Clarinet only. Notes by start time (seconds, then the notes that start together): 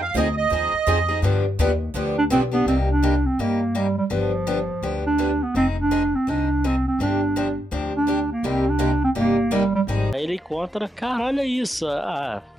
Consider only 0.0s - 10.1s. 2.18 D4
2.31 C4
2.54 B3
2.68 C4
2.90 D4
3.26 C4
3.41 A#3
3.78 G3
3.98 G3
4.13 F3
5.07 D4
5.43 B3
5.57 C4
5.80 D4
6.15 C4
6.30 D4
6.66 C4
6.88 C4
7.02 D4
7.96 D4
8.32 A#3
8.47 C4
8.69 D4
9.04 C4
9.19 A#3
9.53 G3
9.75 G3
9.88 F3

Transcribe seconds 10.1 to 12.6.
Aí ele encontra, caralho, é isso isso, ah,